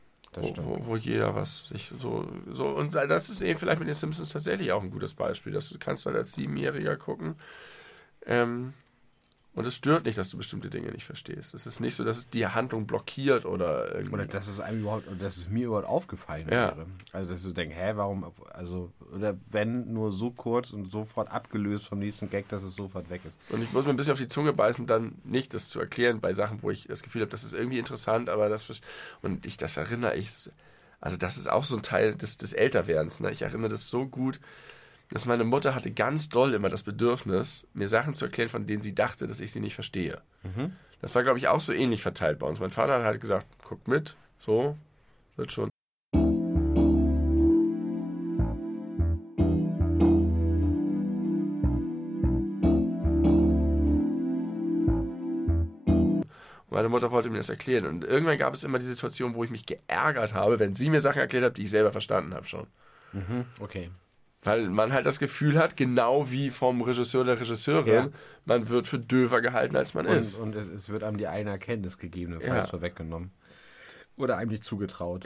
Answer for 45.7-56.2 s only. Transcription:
46.14 D2 F3 A3 C4 D4 E4
46.55 D2
46.76 F3 A3 C4 D4 E4
48.39 A1
48.99 E2
49.38 E2 E3 G3 B3 D4 E4
49.80 E2
50.00 E3 G3 B3 D4 E4
51.63 B1
52.23 B1
52.63 D2 F3 A3 C4 D4 E4
53.04 D2
53.24 F3 A3 C4 D4 E4
54.87 A1
55.48 E2
55.87 E2 E3 G3 B3 D4 E4

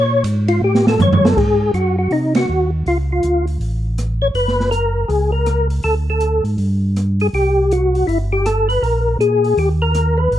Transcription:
Already playing: A#2 C#5
0.24 G#2, hi-hat pedal, ride
0.48 F4, ride
0.61 A2 G4
0.75 snare
0.87 A4, snare
0.99 F#2 C#5, floor tom, hi-hat pedal
1.13 floor tom
1.25 A4, snare
1.37 G#2 G#4, kick, crash
1.73 F#2 F#4, closed hi-hat
1.98 F#4
2.11 C3 D#4, open hi-hat
2.35 F#4, snare, ride
2.49 D#2
2.86 C#2 F4, open hi-hat
3.12 F4
3.23 D2, closed hi-hat
3.47 open hi-hat
3.60 A1, open hi-hat
3.98 cross-stick, closed hi-hat
4.22 C#5
4.34 F#1 B4, open hi-hat
4.48 snare
4.60 snare
4.71 A#4, closed hi-hat
5.08 C#2 G#4, open hi-hat
5.32 A#4
5.46 cross-stick, closed hi-hat
5.70 open hi-hat
5.83 D2 A4, open hi-hat
6.10 A4
6.20 closed hi-hat
6.44 G#2, open hi-hat
6.58 G2, open hi-hat
6.96 cross-stick, closed hi-hat
7.20 G#4, open hi-hat
7.33 C2 G4, open hi-hat
7.71 F#4, closed hi-hat
7.95 open hi-hat
8.07 G1 E4, open hi-hat
8.33 G4
8.46 A4, cross-stick, closed hi-hat
8.69 B4, open hi-hat
8.82 A#1 A#4, open hi-hat
9.18 A#2 G#4, closed hi-hat
9.44 open hi-hat
9.57 D#2 G4, open hi-hat
9.82 A#4
9.95 cross-stick, closed hi-hat
10.17 B4
10.31 G#1, open hi-hat

